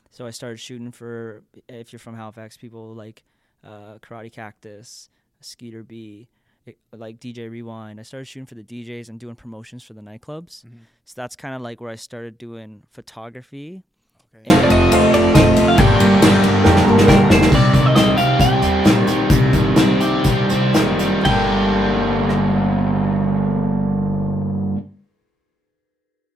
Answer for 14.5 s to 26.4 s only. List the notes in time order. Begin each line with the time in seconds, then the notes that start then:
Already playing: F2 C3 F3 A3 C4 F4 F5
14.50 F1 F3 C4 F4 A4 C5 F5
14.64 D5
14.70 F1 D#5, ride
14.91 D#2 F3 C4 F4 A4 C5 F5, ride
15.13 F1 C4 F4 A4 D5, ride
15.34 F1 F3 C4 F4 A4 C5 D#5 F5, kick, snare, ride
15.56 D#2 C4 F4 A4, ride
15.68 F5
15.78 G1 G2 D3 G3 A#3 D4 G4 A#4 D5 G5, kick, ride
16.00 G1 G3 A#3 D4 G4, ride
16.20 G1 G2 D3 G3 A#3 D4 G4 A#4 D5 G5, snare, ride
16.44 G1, ride
16.63 F2 G3 A#3 D4 G4 A#4 D5 G5, snare
16.76 snare
16.84 G1 D4 G4 A#5
16.89 G3 A#3 A5
16.98 snare
17.06 G1 G2 D3 G3 A#3 D4 G4 A#4 D5 G5, kick, snare
17.30 F1 G3 A#3 D4 G4 C5 D5, snare
17.42 snare
17.52 C2 C3 G3 C4 D#4 G4 D5, kick, crash
17.73 C2 D#3 D#4 G4 D5, kick, closed hi-hat
17.77 C4
17.86 D#5
17.96 C2 C3 G3 C4 D#4 G4 D#5, snare, closed hi-hat
18.17 C2 C4 D#4 G4 F5, closed hi-hat
18.39 C2 G3 C4 D#4 G4 G5, kick, closed hi-hat
18.61 D#2 C4, closed hi-hat
18.84 A#2 C3 D#3 G3 C4 D#4 G4, snare, closed hi-hat
19.07 A#1 G3 C4 D#4 G4, closed hi-hat
19.30 C2 C3 G3 C4 D#4 G4, kick, closed hi-hat
19.53 G1 D#3 C4 D#4 G4, kick, closed hi-hat
19.76 C2 C3 G3 C4 D#4 G4, snare, closed hi-hat
19.90 F5
20.00 C4 D#4 G4, closed hi-hat
20.24 C2 G3 C4 D#4 G4, kick, closed hi-hat
20.49 C2 C4, closed hi-hat
20.73 F#1 C3 D#3 G3 C4 D#4 G4, snare, closed hi-hat
20.99 G3 C4 D#4 G4, closed hi-hat
21.21 G2 D3 G5, ride
21.25 G1 G3 A#3 D4 G4, kick
21.31 A#3 D4
21.35 A4
22.29 cross-stick